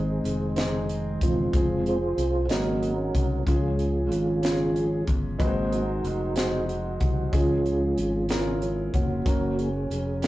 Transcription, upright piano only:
0.00 0.53 G#2 soft
0.00 0.46 C4 medium
0.00 0.43 D#4 medium
0.00 0.44 G#4 medium
0.56 1.39 C4 medium
0.56 1.40 D#4 medium
0.56 1.40 G#4 medium
1.52 2.35 C4 soft
1.52 2.36 F4 soft
1.52 2.36 G#4 medium
2.49 3.42 G#2 medium
2.49 3.32 G#3 medium
2.49 3.33 C#4 medium
2.49 3.33 D#4 medium
2.49 3.33 F#4 soft
2.49 3.33 A#4 medium
3.46 4.39 C#3 soft
3.46 4.29 C#4 medium
3.46 4.29 F4 medium
3.46 4.30 G#4 medium
4.42 5.25 C#4 medium
4.42 5.26 F4 medium
4.42 5.26 G#4 medium
5.38 6.32 G#2 medium
5.38 6.22 G#3 medium
5.38 6.22 C4 medium
5.38 6.22 D#4 medium
5.38 6.22 F#4 medium
5.38 5.46 B4 medium
5.47 6.26 C5 medium
6.35 7.18 G#3 medium
6.35 7.19 C4 medium
6.35 7.19 D#4 medium
6.35 7.19 F#4 medium
6.35 7.20 C5 medium
7.32 8.25 C#3 soft
7.32 8.15 C#4 medium
7.32 7.39 D#4 soft
7.32 8.16 G#4 medium
7.39 8.19 F4 soft
8.29 9.12 C#4 medium
8.29 8.36 E4 medium
8.29 9.13 A#4 medium
8.36 9.16 F4 medium
9.25 10.08 C#4 medium
9.25 10.09 F#4 medium
9.25 10.09 A#4 medium
10.22 10.27 C#4 medium
10.22 10.27 F#4 medium
10.22 10.27 A#4 medium

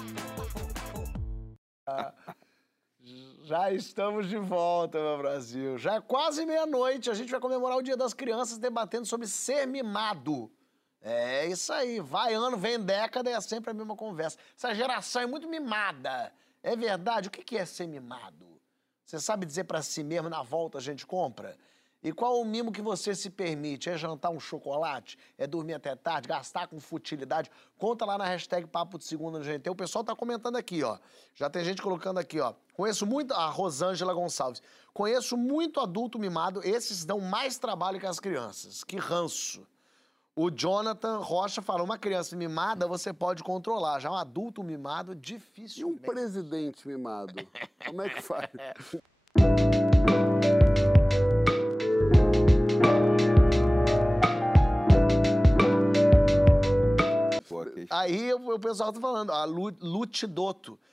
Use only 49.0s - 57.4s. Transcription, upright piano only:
49.35 49.86 A2 medium
49.35 49.87 G3 medium
49.41 49.88 D4 medium
49.41 49.90 B4 medium
50.04 51.01 A2 medium
50.04 51.02 G3 medium
50.09 51.03 D4 medium
50.09 51.05 B4 medium
52.11 52.61 A#2 medium
52.11 52.62 G#3 medium
52.16 52.64 D#4 medium
52.16 52.65 C5 medium
52.80 53.77 A#2 medium
52.80 53.78 G#3 medium
52.85 53.79 D#4 medium
52.85 53.81 D5 loud
53.87 54.19 D#5 medium
54.22 54.40 F5 medium
54.41 54.55 G5 medium
54.56 54.88 G#5 medium
54.87 55.37 A2 medium
54.87 55.38 G3 medium
54.92 55.40 D4 medium
54.92 55.41 B4 medium
55.56 56.53 A2 medium
55.56 56.54 G3 medium
55.61 56.55 D4 medium
55.61 56.57 B4 medium

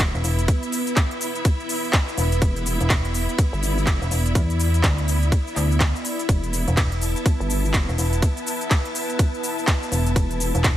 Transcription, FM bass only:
0.14 0.23 E1 loud
0.24 0.47 E1 loud
2.18 2.40 E1 loud
2.81 2.89 E1 medium
2.90 3.27 E1 loud
4.02 4.10 E1 loud
4.11 4.34 E1 loud
4.35 4.82 E2 loud
4.84 5.31 D2 loud
5.56 5.93 D2 loud
6.68 6.76 E1 loud
6.77 7.14 E1 loud
7.89 7.97 E1 loud
7.98 8.21 E1 loud
9.92 10.14 E1 loud
10.55 10.63 E1 loud
10.64 10.76 E1 loud

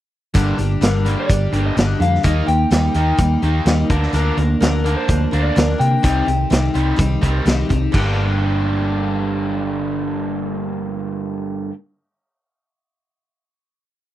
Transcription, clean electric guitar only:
0.84 1.19 A#4 medium
1.20 1.66 D5 medium
1.66 2.01 D#5 medium
2.01 2.22 F5 medium
2.25 2.47 D#5 medium
2.48 2.71 G5 medium
2.72 3.86 G5 medium
4.61 4.94 A#4 medium
4.96 5.42 C5 medium
5.43 5.76 D5 medium
5.79 7.42 G5 medium

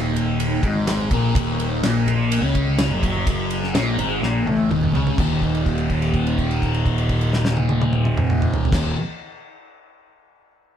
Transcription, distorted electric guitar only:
0.00 0.62 D#2 medium
0.00 0.62 D#3 loud
0.63 1.10 G#2 loud
0.63 1.10 G#3 loud
1.12 1.34 A#2 medium
1.12 1.35 A#3 medium
1.35 1.82 D#2 medium
1.35 1.82 D#3 medium
1.83 2.42 A#2 medium
1.83 2.42 A#3 medium
2.43 2.90 C#3 loud
2.43 2.90 C#4 loud
2.91 3.26 F#2 medium
2.91 3.26 F#3 loud
3.29 3.75 F#2 medium
3.29 3.75 F#3 loud
3.74 3.97 A#2 medium
3.74 3.98 A#3 medium
3.98 4.21 G#2 medium
3.98 4.22 G#3 medium
4.22 4.45 A#2 medium
4.22 4.46 A#3 medium
4.47 4.70 A2 medium
4.47 4.70 A3 loud
4.70 4.93 D#2 medium
4.70 4.94 D#3 medium
4.94 5.17 C#3 medium
4.94 5.18 C#4 medium
5.18 8.68 D#2 medium
5.18 8.70 A#2 loud
5.18 8.71 D#3 medium
8.71 8.93 D#2 medium
8.71 8.94 A#2 medium
8.71 8.95 D#3 loud

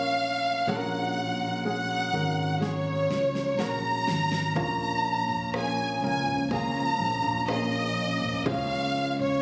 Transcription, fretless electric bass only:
0.00 0.63 A#1 medium
0.67 2.09 A#1 medium
2.13 3.06 G#1 medium
3.10 3.58 C#2 medium
3.58 4.04 A#1 medium
4.08 4.53 G#1 medium
4.56 5.98 A#1 medium
6.02 6.96 C#2 medium
7.00 8.42 A#1 medium
8.46 9.41 C#2 loud

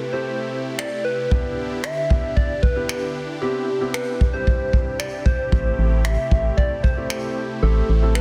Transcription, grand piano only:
0.13 0.77 A3 medium
0.13 0.77 C4 medium
0.13 0.77 E4 medium
0.13 0.77 G4 medium
1.31 1.79 B3 medium
1.31 1.79 D4 medium
1.31 1.79 E4 medium
1.31 1.80 G4 medium
2.10 2.50 B3 medium
2.10 2.50 D4 medium
2.10 2.50 E4 medium
2.10 2.50 G4 medium
2.76 3.16 B3 medium
2.76 3.16 D4 medium
2.76 3.16 E4 medium
2.76 3.16 G4 medium
3.42 3.66 B3 medium
3.42 3.66 C4 medium
3.42 3.66 E4 medium
3.42 3.66 G4 medium
3.81 4.13 B3 medium
3.81 4.13 C4 medium
3.81 4.13 E4 medium
3.81 4.13 G4 medium
4.34 4.98 G3 medium
4.34 4.98 C4 medium
4.34 4.98 E4 medium
4.34 4.98 G4 medium
5.52 6.00 A3 medium
5.52 6.00 C4 medium
5.52 6.00 E4 medium
5.52 6.01 G4 medium
6.31 6.71 A3 medium
6.31 6.71 C4 medium
6.31 6.71 E4 medium
6.31 6.71 G4 medium
6.97 7.37 A3 medium
6.97 7.37 C4 medium
6.97 7.37 E4 medium
6.97 7.37 G4 medium
7.62 7.87 A3 medium
7.62 7.87 C4 medium
7.62 7.87 E4 medium
7.62 7.87 G4 medium
8.02 8.20 A3 medium
8.02 8.20 C4 medium
8.02 8.20 E4 medium
8.02 8.20 A4 medium

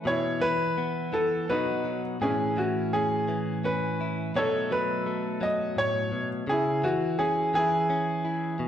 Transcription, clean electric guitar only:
0.00 0.39 E3 medium
0.05 0.41 B2 medium
0.40 1.12 E3 soft
0.78 1.45 B3 soft
1.13 1.49 E3 medium
1.50 2.21 B2 medium
1.50 1.83 F#3 soft
1.50 2.17 B3 soft
1.50 2.18 D#4 soft
1.50 2.18 F#4 medium
1.85 2.16 F#3 soft
2.21 4.31 A2 medium
2.21 2.55 E3 soft
2.21 2.93 C#4 medium
2.21 4.00 E4 soft
2.57 3.27 E3 medium
2.94 3.63 C#4 soft
3.28 4.35 E3 medium
3.64 4.31 C#4 soft
4.01 4.31 E4 soft
4.36 6.11 B2 medium
4.36 4.70 F#3 soft
4.36 5.05 A3 soft
4.36 6.44 D#4 medium
4.36 6.44 A4 medium
4.71 5.40 F#3 medium
5.06 6.47 A3 soft
5.41 6.43 F#3 medium
5.76 6.12 A2 medium
6.12 6.47 B2 soft
6.47 6.83 C#3 medium
6.84 7.53 E3 medium
7.19 7.89 C#4 medium
7.54 8.68 E3 medium
7.90 8.56 C#4 medium
8.25 8.56 E4 soft
8.59 8.68 B2 medium

